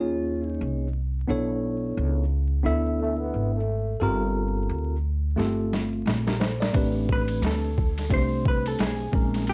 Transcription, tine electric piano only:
Already playing: A#3 C#4 D#4 G#4 C#5
1.27 B3 D4 E4 A4 C#5
2.63 B3 D4 E4 A4 E5
4.00 C4 F4 G4 A4 A#4
5.36 A3 C4 F4 G4 A4
6.27 G4 A#4
6.40 A4 C5
6.60 A#4 D5
6.73 A3 C4 D4 G4 B4
8.10 A3 C4 D4 G4 C5
9.12 G#3 C4 C#4 D#4 A#4

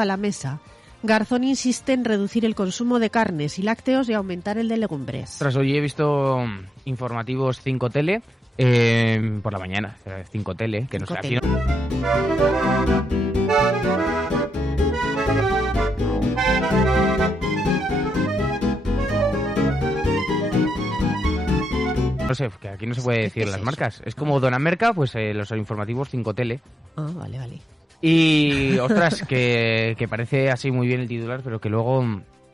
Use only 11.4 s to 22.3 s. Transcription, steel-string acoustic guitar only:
11.42 E3 G3 C4 E4 A4
11.68 D3 F3 C4 D4 A4
11.90 D3 F3 C4 D4 A4
12.14 D3 F3 B3 D4 G4
12.38 D3 F3 B3 D4 G4
12.62 C3 G3 B3 E4 G4
12.86 C3 G3 B3 E4 G4
13.10 C3 G3 B3 E4 G4
13.34 C3 G3 B3 E4 G4
13.59 B2 F#3 A3 D4 F#4
13.83 B2 F#3 A3 D4 F#4
14.06 E3 B3 D4 G#4
14.30 E3 B3 D4 G#4
14.54 C#3 E3 A3 C#4 G#4
14.78 C#3 E3 A3 C#4 G#4
15.02 C#3 E3 A3 C#4 G#4
15.26 C#3 E3 A3 C#4 G#4
15.50 B2 F3 A3 D4 A4
15.74 B2 F3 A3 D4 A4
15.99 E3 B3 D4 G#4
16.22 E3 B3 D4 G#4
16.46 E3 G3 C4 E4 A4
16.71 E3 G3 C4 E4 A4
16.94 E3 G3 C4 E4 A4
17.18 E3 G3 C4 E4 A4
17.42 D#3 F#3 C4 D#4 G#4
17.65 D#3 F#3 C4 D#4 G#4
17.89 D#3 F#3 C4 D#4 G#4
18.14 D#3 F#3 C4 D#4 G#4
18.38 C#3 G#3 B3 E4 G#4
18.61 C#3 G#3 B3 E4 G#4
18.85 C#3 G#3 B3 E4 G#4
19.08 C#3 G#3 B3 E4 G#4
19.32 E3 G#3 C#4 G#4 A#4
19.56 E3 G#3 C#4 G#4 A#4
19.80 D#3 A#3 C#4 G4 A#4
20.05 D#3 A#3 C#4 G4 A#4
20.27 D#3 F#3 B3 D#4 G#4
20.52 D#3 F#3 B3 D#4 G#4
20.76 D#3 F#3 B3 D#4 G#4
21.00 D#3 F#3 B3 D#4 G#4
21.23 D#3 F#3 C#4 D#4 A4
21.47 D#3 F#3 C#4 D#4 A4
21.72 D3 A3 C4 F#4 A4
21.96 D3 A3 C4 F#4 A4
22.19 C#3 G#3 B3 E4 G#4

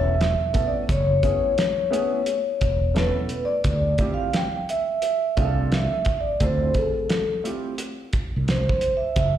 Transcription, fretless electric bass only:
Already playing: E1
0.89 F#1
2.62 E1
3.65 D2
5.37 C2
6.41 D2
8.36 C2
9.17 F#1

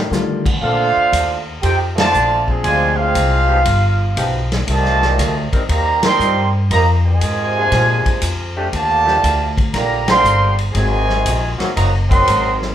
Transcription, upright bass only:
Already playing: A2
0.11 D3
0.62 A#2
0.96 muted upright bass stroke
1.12 D#2
1.63 F2
2.13 A#1
2.64 D2
3.15 C2
3.65 G1
4.17 B1
4.68 C2
5.19 D2
5.52 muted upright bass stroke
5.69 D#2
6.19 G2
6.71 F2
7.21 G#2
7.71 A#2
8.06 muted upright bass stroke
8.22 F2
8.73 D#2
9.24 D2
9.74 A#1
10.24 G1
10.75 G#1
11.26 A#1
11.60 muted upright bass stroke
11.77 F#1
12.28 G#1

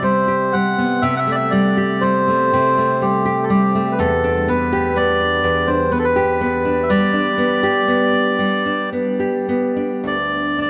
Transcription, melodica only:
0.04 C5
0.53 F#5
1.02 E5
1.16 E5 F#5
1.32 D5 E5
1.51 D5
2.01 C5
3.02 G4
3.43 A4
3.50 G4
3.92 B4
3.99 A4
4.49 B4
4.97 D5
5.67 C5
5.91 B4
5.99 A4
6.04 B4
6.83 E5
6.90 D5
10.07 D5
10.61 D5

